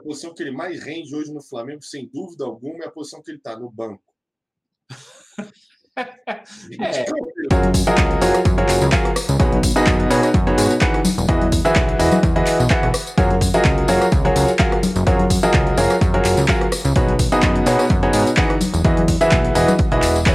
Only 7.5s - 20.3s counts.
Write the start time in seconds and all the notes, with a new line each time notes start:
7.50 F#2 F#3 F4 F#4 G#4 A#4 C#5, kick, closed hi-hat, tambourine
7.63 closed hi-hat, high conga
7.74 kick, open hi-hat, tambourine
7.87 F#3 F4 F#4 G#4 A#4 D#5, closed hi-hat, tambourine
7.98 C#2, kick, clap, closed hi-hat, tambourine
8.11 closed hi-hat
8.21 F#1 F#3 F4 F#4 G#4 A#4 C#5, open hi-hat, tambourine
8.34 cross-stick, closed hi-hat, tambourine
8.45 F#2, kick, closed hi-hat, tambourine
8.58 F#3 F4 F#4 G#4 A#4 C#5, closed hi-hat
8.68 F#1, clap, open hi-hat, tambourine
8.81 C#2, closed hi-hat, tambourine
8.92 F#3 F4 F#4 G#4 A#4 F5, kick, clap, closed hi-hat, tambourine
9.05 cross-stick, closed hi-hat
9.16 cross-stick, open hi-hat, tambourine
9.29 C#2, closed hi-hat, tambourine
9.39 B1 B2 D#4 F#4 G#4 B4 C#5, kick, closed hi-hat, tambourine
9.52 closed hi-hat, high conga
9.63 kick, open hi-hat, tambourine
9.76 B2 D#4 F#4 G#4 B4 D#5, tambourine
9.87 F#2, kick, clap, closed hi-hat, tambourine
10.00 closed hi-hat
10.10 B2 D#4 F#4 G#4 B4 C#5, open hi-hat, tambourine
10.23 cross-stick, closed hi-hat, tambourine
10.34 F#2, kick, closed hi-hat, tambourine
10.47 B2 D#4 F#4 G#4 B4 C#5, closed hi-hat
10.58 G#2, open hi-hat, tambourine
10.70 tambourine
10.81 E3 D#4 F#4 G#4 B4 F#5, kick, clap, closed hi-hat, tambourine
10.94 cross-stick, closed hi-hat
11.05 open hi-hat, tambourine, high conga
11.18 E1, closed hi-hat, tambourine
11.28 E2 E3 E4 F#4 G#4 B4 D#5, kick, closed hi-hat, tambourine
11.41 closed hi-hat, high conga
11.52 kick, open hi-hat, tambourine
11.65 E3 E4 F#4 G#4 B4 E5, closed hi-hat, tambourine
11.76 B1, kick, clap, closed hi-hat, tambourine
11.89 closed hi-hat
11.99 E1 E3 E4 F#4 G#4 B4 D#5, open hi-hat, tambourine
12.11 cross-stick, tambourine, high conga
12.23 E2, kick, closed hi-hat, tambourine
12.36 E3 E4 F#4 G#4 B4 D#5, closed hi-hat
12.46 clap, open hi-hat, tambourine
12.60 B1, closed hi-hat, tambourine
12.70 E3 E4 F#4 G#4 B4 F#5, kick, clap, closed hi-hat, tambourine
12.83 B1, cross-stick, closed hi-hat
12.94 cross-stick, open hi-hat, tambourine
13.07 closed hi-hat, tambourine
13.18 F#2 F#3 F4 F#4 G#4 A#4 C#5, kick, closed hi-hat, tambourine
13.31 closed hi-hat, high conga
13.41 kick, open hi-hat, tambourine
13.54 F#3 F4 F#4 G#4 A#4 D#5, closed hi-hat, tambourine
13.65 C#2, kick, clap, closed hi-hat, tambourine
13.78 closed hi-hat
13.88 F#1 F#3 F4 F#4 G#4 A#4 C#5, open hi-hat, tambourine
14.01 cross-stick, closed hi-hat, tambourine
14.12 C#2, kick, closed hi-hat, tambourine
14.25 F#3 F4 F#4 G#4 A#4 C#5, closed hi-hat
14.36 C#2, open hi-hat, tambourine
14.48 closed hi-hat, tambourine
14.59 F#3 F4 F#4 G#4 A#4 F5, kick, clap, closed hi-hat, tambourine
14.72 cross-stick, closed hi-hat
14.83 open hi-hat, tambourine, high conga
14.96 F#1, closed hi-hat, tambourine
15.07 F#2 F#3 F4 F#4 G#4 A#4 C#5, kick, closed hi-hat, tambourine
15.19 closed hi-hat, high conga
15.30 kick, open hi-hat, tambourine
15.43 F#3 F4 F#4 G#4 A#4 D#5, tambourine
15.54 C#2, kick, clap, closed hi-hat, tambourine
15.67 closed hi-hat
15.77 F#1 F#3 F4 F#4 G#4 A#4 C#5, open hi-hat, tambourine
15.90 cross-stick, closed hi-hat, tambourine
16.01 F#2, kick, closed hi-hat, tambourine
16.14 F#3 F4 F#4 G#4 A#4 C#5, closed hi-hat
16.24 F#1, clap, open hi-hat, tambourine
16.37 C#2, tambourine
16.48 F#3 F4 F#4 G#4 A#4 F5, kick, clap, closed hi-hat, tambourine
16.61 cross-stick, closed hi-hat
16.72 cross-stick, open hi-hat, tambourine
16.85 C#2, closed hi-hat, tambourine
16.96 B1 B2 D#4 F#4 G#4 B4 C#5, kick, closed hi-hat, tambourine
17.08 closed hi-hat, high conga
17.19 kick, open hi-hat, tambourine
17.32 B2 D#4 F#4 G#4 B4 D#5, closed hi-hat, tambourine
17.42 F#2, kick, clap, closed hi-hat, tambourine
17.56 closed hi-hat
17.66 B2 D#4 F#4 G#4 B4 C#5, open hi-hat, tambourine
17.79 cross-stick, closed hi-hat, tambourine
17.90 F#2, kick, closed hi-hat, tambourine
18.03 B2 D#4 F#4 G#4 B4 C#5, closed hi-hat
18.13 G#2, open hi-hat, tambourine
18.26 closed hi-hat, tambourine
18.37 E3 D#4 F#4 G#4 B4 F#5, kick, clap, closed hi-hat, tambourine
18.50 cross-stick, closed hi-hat
18.61 open hi-hat, tambourine, high conga
18.74 E1, closed hi-hat, tambourine
18.85 E2 E3 E4 F#4 G#4 B4 D#5, kick, closed hi-hat
18.97 closed hi-hat, high conga
19.08 kick, open hi-hat, tambourine
19.21 E3 E4 F#4 G#4 B4 E5, closed hi-hat, tambourine
19.31 B1, kick, clap, closed hi-hat, tambourine
19.45 closed hi-hat
19.55 E1 E3 E4 F#4 G#4 B4 D#5, open hi-hat, tambourine
19.68 cross-stick, closed hi-hat, tambourine, high conga
19.79 kick, closed hi-hat, tambourine
19.92 B1 E3 E4 F#4 G#4 B4 D#5, closed hi-hat
20.02 E1, clap, open hi-hat, tambourine
20.15 closed hi-hat, tambourine
20.26 E3 E4 F#4 G#4 B4 C#5, kick, clap, closed hi-hat, tambourine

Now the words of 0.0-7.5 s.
posição que ele mais rende hoje no Flamengo, sem dúvida alguma, é a posição que ele está no banco. é.